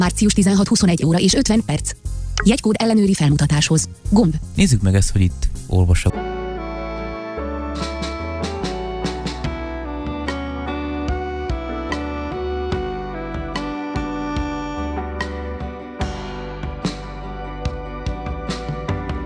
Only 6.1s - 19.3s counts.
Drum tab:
CC |----------------|----------------|----------------|x---------------|
SD |--------oo-oo-oo|----r-------r---|----r-------r---|----o-------o---|
T1 |----------------|----------------|----------------|-------------o--|
T2 |----------------|----------------|----------------|--------------o-|
FT |----------------|o--o----o-----o-|o--o----o-----o-|o--o----o--o---o|
BD |----------------|o-------o-o-----|o-----o-o-------|o-------o-o-----|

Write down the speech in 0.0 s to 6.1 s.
március 16-21 óra és 50 perc. Jegykód ellenőri felmutatáshoz. Gomb. Nézzük meg ezt, hogy itt olvassa